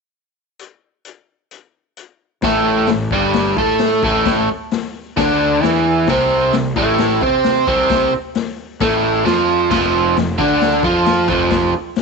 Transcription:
0.59 closed hi-hat
1.05 closed hi-hat
1.51 closed hi-hat
1.97 closed hi-hat
2.42 A1 A2 A3, kick, snare, open hi-hat
2.87 A1 A2, snare, open hi-hat
3.11 G1 G2 G3, kick
3.33 snare, open hi-hat
3.57 A2 A3 A4, kick
3.79 snare, open hi-hat
4.03 A1 A2 A3, kick
4.25 kick, snare, open hi-hat
4.71 snare, open hi-hat
5.17 D2 D3 D4, kick, snare, open hi-hat
5.62 E2 E3 E4, snare, open hi-hat
6.07 C2 C3 C4, kick, snare, open hi-hat
6.52 C2 C3, snare, open hi-hat
6.76 A1 A2 A3, kick
6.98 snare, open hi-hat
7.21 C3 C4 C5, kick
7.44 snare, open hi-hat
7.67 C2 C3 C4, kick
7.90 kick, snare, open hi-hat
8.35 snare, open hi-hat
8.80 A1 A2 A3, kick, snare, open hi-hat
9.25 F2 F3 F4, snare, open hi-hat
9.71 F1 F2 F3, kick, snare, crash
10.17 F1 F2, snare, open hi-hat
10.38 D2 D3 D4, kick
10.61 snare, open hi-hat
10.83 F2 F3 F4, kick
11.06 snare, open hi-hat
11.28 F1 F2 F3, kick
11.50 kick, snare, open hi-hat
11.96 snare, open hi-hat

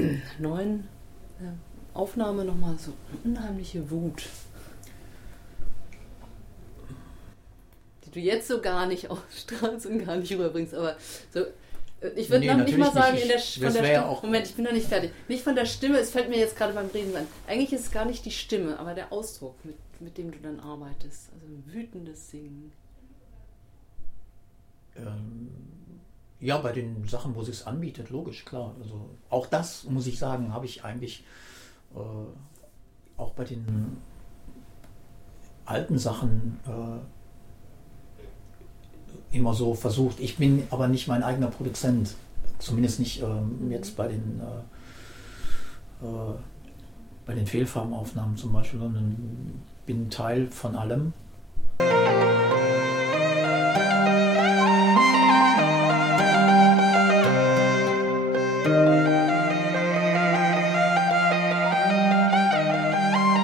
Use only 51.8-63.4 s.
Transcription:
Already playing: C3 F3 C5
51.85 C5
51.90 A#2 A#4
52.06 G4
52.21 A#4
52.50 C3 C5
52.98 C5
53.12 D#3 D#5
53.43 F5
53.74 G3 G5
53.83 F5
53.90 F5 G5
54.06 D#5
54.35 G3 G5
54.60 C6
54.67 A#5
54.96 C4 C6
55.05 C6
55.11 A#5 C6
55.22 C6
55.29 G5 C6
55.34 C6
55.41 C6
55.57 D#3 D#5
55.84 G5
55.89 F5
56.18 G3 G5
56.32 F5
56.48 G5
56.78 G3 G5
56.94 F5
57.09 D#5
57.24 C3 C5
57.28 C5
57.56 G3
57.87 C4
58.34 C3 C5
58.64 D#3 D#5
58.86 F5
59.06 G5
59.27 F3 F5
59.48 D#5
59.74 C5
59.92 D#5
60.13 F5
60.33 G5
60.53 D#5
60.74 F5
60.94 G5
61.08 F3 F5
61.30 D#5
61.51 F5
61.64 A#5
61.70 G3 G5
61.90 D#5
62.11 F5
62.30 G3 G5
62.51 D#3 D#5
62.70 F5 G5
62.74 F5
62.92 G3 G5
63.14 C6
63.34 A#5

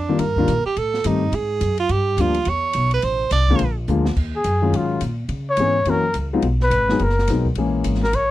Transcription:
Already playing: F2 D4
0.09 D#3 G3 A#3 D4 F4
0.19 G2 A#4, ride
0.36 D#3 G3 A#3 D4 F4, kick
0.48 A#2, hi-hat pedal, ride
0.65 G4, muted upright bass stroke
0.76 A2 A4, ride
0.94 snare
1.04 G2 D#3 G3 A3 C4 D#4 G4, hi-hat pedal, ride
1.32 G#2 G#4, ride
1.61 F#2, hi-hat pedal, ride
1.77 F4, ride
1.89 G2 G4, ride
2.17 D2 F3 G3 A#3 D4 G4, hi-hat pedal, ride
2.21 F4
2.34 ride
2.45 E2 C#5, ride
2.73 B1, hi-hat pedal, ride
2.91 B4, ride
3.02 A1 C5, ride
3.31 C2 D5, hi-hat pedal, ride
3.48 D3 F3 G#3 A#3 F4, kick
3.59 A#1, ride
3.87 D2 D3 F3 G#3 A#3 F4, hi-hat pedal
4.05 snare
4.16 D#2, kick, crash
4.36 G#4
4.44 F#2, hi-hat pedal, ride
4.62 D#3 F#3 G#3 C#4 F4
4.72 G#2 F4, ride
5.01 A#2, hi-hat pedal, ride
5.29 C#3, ride
5.50 C#5
5.57 G#2 E3 G#3 B3 C#4 G#4, hi-hat pedal, ride
5.85 F#2 E3 F#3 A#3 C#4 F#4, ride
5.89 A#4
6.14 C#2, hi-hat pedal, ride
6.33 F#3 G#3 B3 D#4 F4
6.42 B1, ride
6.60 B4, snare
6.70 G#1, hi-hat pedal, ride
6.89 F#3 G#3 B3 D#4 G#4, snare
6.99 F#1 A#4, ride
7.09 snare
7.19 snare
7.28 B1 F#3 G#3 B3 D#4 A#4, snare, hi-hat pedal, ride
7.45 kick
7.55 A#1 E3 G#3 A#3 C#4 G#4, ride
7.84 G#1, hi-hat pedal, ride
7.95 snare
8.04 A#4, snare
8.13 A1 C#5, ride

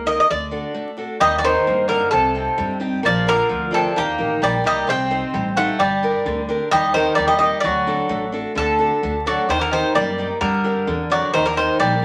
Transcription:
Already playing: C#2 A#3
0.06 D#4 G4 A#4 D#5
0.20 D#5
0.30 D2 D3 D5
0.51 D4 F#4 A4
0.74 A3
0.97 D4 F#4 A4
1.20 D#2 D#3 G3 D#5
1.38 F#3 D5
1.43 D#3 D#4 G4 A#4 C5
1.67 G2 A#3
1.88 D3 D#4 G4 A#4
2.11 C2 C3 A4
2.35 C4 D#4 G4
2.58 G2 G3
2.80 C4 D#4 G4
3.03 A#1 F3 A#3 D5
3.27 D3 F4 A#4 D5
3.49 D2 F3
3.71 C3 F4 A4 A#4 D5
3.96 D#2 D#3 A#3 G4
4.18 A1 D#4 G4 A#4
4.42 A#1 G3 A#3 D5
4.64 C2 G3 D#4 G4 A#4 D#5
4.87 C2 C3 C4 G5
5.10 D#4 G4 C5
5.34 A1 G3
5.56 A3 D#4 G4 C5 F#5
5.79 G1 G3 D5
6.03 D4 G4 A#4
6.25 D2 D3
6.49 D4 G4 A#4
6.71 D#2 D#3 G3 D#5
6.94 D#3 D#4 G4 A#4 C5
7.15 D#2 G3 A#3 D5
7.27 G3 D#5
7.39 G3 D#4 G4 A#4 D#5
7.60 D2 D3 D5
7.64 F#3
7.87 D4 F#4 A4
8.09 A1 A3
8.32 D4 F#4 A4
8.55 D2 D3 A4
8.79 D4 F#4 A4
9.03 D2 A3
9.26 F#3 D4 F#4 A4 D5
9.49 D#2 D#3 C5
9.59 D3 A#4
9.71 D#3 D#4 G4 A#4 C5
9.95 F#2 G3 A#3 D5
10.18 D#4 G4 A#4
10.41 G2 D3 G3 A#4
10.64 D4 G4 A#4
10.87 E2 D3
11.10 F#3 D4 G4 A#4 D5
11.33 D#2 D#3 C5
11.46 D3 A#4
11.56 D#3 D#4 G4 A#4 C5
11.79 A#1 G3 A#3 D5

